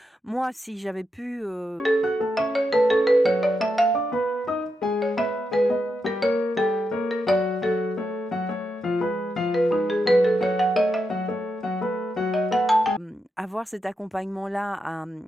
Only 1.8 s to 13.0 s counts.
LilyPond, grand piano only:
\new Staff \with { instrumentName = "Grand piano" } { \time 4/4 \key fis \minor \tempo 4 = 172 <cis' cis'' cis'''>8 <fis' fis'' fis'''>8 <a a' a''>8 <cis' cis'' cis'''>4 <a a' a''>8 <cis' cis'' cis'''>4 | <fis fis' fis''>4 <a a' a''>4 <d' d'' d'''>8 <b b' b''>4 <dis' dis'' dis'''>8 | \key e \major r8 <gis gis' gis''>4 <b b' e''>4 <gis gis' gis''>8 <b b' dis''>4 | <g g' g''>8 <bes bes' cis''>4 <g g' g''>4 <bes bes' cis''>4 <fis fis' fis''>8~ |
<fis fis' fis''>8 <fis fis' fis''>4 <a a' cis''>4 <fis fis' fis''>8 <a a' cis''>4 | <f f' f''>8 <aes aes' ces''>4 <f f' f''>4 <aes aes' ces''>4 <fis fis' fis''>8~ | <fis fis' fis''>8 <fis fis' fis''>4 <a a' cis''>4 <fis fis' fis''>8 <a a' cis''>4 | <fis fis' fis''>8 <a a' b'>4 <fis fis' fis''>4 <a a' b'>4 <gis gis' gis''>8 | }